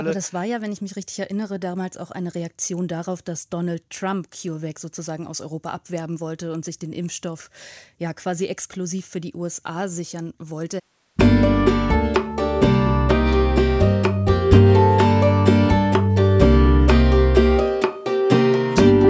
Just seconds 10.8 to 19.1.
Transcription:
11.19 upright bass G1, steel-string acoustic guitar D3 G3 A#3 D4 A4, high bongo
11.43 cuban tres D5
11.66 steel-string acoustic guitar D3 G3 A#3 D4 A4, high bongo
11.90 upright bass D2, steel-string acoustic guitar A#3 D4 A4, cuban tres A4, high bongo
12.14 muted steel-string acoustic guitar stroke, high bongo
12.38 steel-string acoustic guitar A#3 D4 A4, cuban tres G4, high bongo
12.62 upright bass C2, steel-string acoustic guitar D3 G3 A#3 D4 A4, cuban tres D5, high bongo, low bongo
12.87 high bongo
13.09 steel-string acoustic guitar C3 D#3 A#3 C4 G4, cuban tres D#4, high bongo
13.33 cuban tres G4
13.56 steel-string acoustic guitar C3 D#3 A#3 C4 G4, high bongo
13.80 upright bass G2, steel-string acoustic guitar A#3 C4 G4, cuban tres D#5, high bongo
14.03 muted steel-string acoustic guitar stroke, high bongo
14.27 upright bass F2, steel-string acoustic guitar A#3 C4 G4, cuban tres G4, high bongo
14.51 upright bass G2, steel-string acoustic guitar C3 D#3 A#3 C4 G4, high bongo, low bongo
14.75 cuban tres A4, high bongo
14.98 steel-string acoustic guitar D3 G3 A#3 D4 A4, high bongo
15.22 cuban tres D5
15.46 steel-string acoustic guitar D3 G3 A#3 D4 A4, high bongo
15.69 upright bass G2, steel-string acoustic guitar A#3 D4 A4, cuban tres A4, high bongo
15.92 muted steel-string acoustic guitar stroke, high bongo
16.16 steel-string acoustic guitar A#3 D4 A4, cuban tres G4, high bongo
16.39 upright bass C2, steel-string acoustic guitar D3 G3 A#3 D4 A4, cuban tres D5, high bongo, low bongo
16.66 high bongo
16.88 steel-string acoustic guitar C3 D#3 A#3 C4 G4, cuban tres D#4, high bongo
17.12 cuban tres G4
17.35 steel-string acoustic guitar C3 D#3 A#3 C4 G4, high bongo
17.58 steel-string acoustic guitar A#3 C4 G4, cuban tres D#5, high bongo
17.81 muted steel-string acoustic guitar stroke, high bongo
18.06 steel-string acoustic guitar A#3 C4 G4, cuban tres G4, high bongo
18.30 steel-string acoustic guitar C3 D#3 A#3 C4 G4, high bongo, low bongo
18.54 cuban tres A#4, high bongo
18.76 upright bass G1, steel-string acoustic guitar D3 G3 A#3 D4 G4, high bongo, maracas
19.01 cuban tres G4, nylon-string guitar A4, maracas

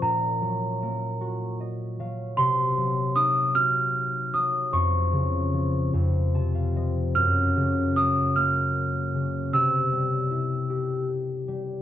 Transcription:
Already playing: harp C#4 F4
0.02 harp A#2, celesta A#5
0.41 harp F#3
0.82 harp A#3
1.21 harp F#4
1.60 harp D#5
1.99 harp F#3 F5
2.37 harp C3, celesta C6
2.77 harp F#3
3.16 harp D#4, celesta D#6
3.55 harp F#4, celesta F6
4.33 harp F#3, celesta D#6
4.73 harp F2, celesta C#6
5.12 harp C#3
5.53 harp F3
5.93 harp F2
6.34 harp C3 A5
6.55 harp F5
6.76 harp F3 D#5
7.15 harp F#2, celesta F6
7.56 harp C#3
7.96 harp F#3, celesta D#6
8.36 harp A#3, celesta F6
9.14 harp C#3
9.53 harp C3, celesta E6
9.92 harp G3
10.31 harp E4
10.70 harp G4
11.48 harp G3

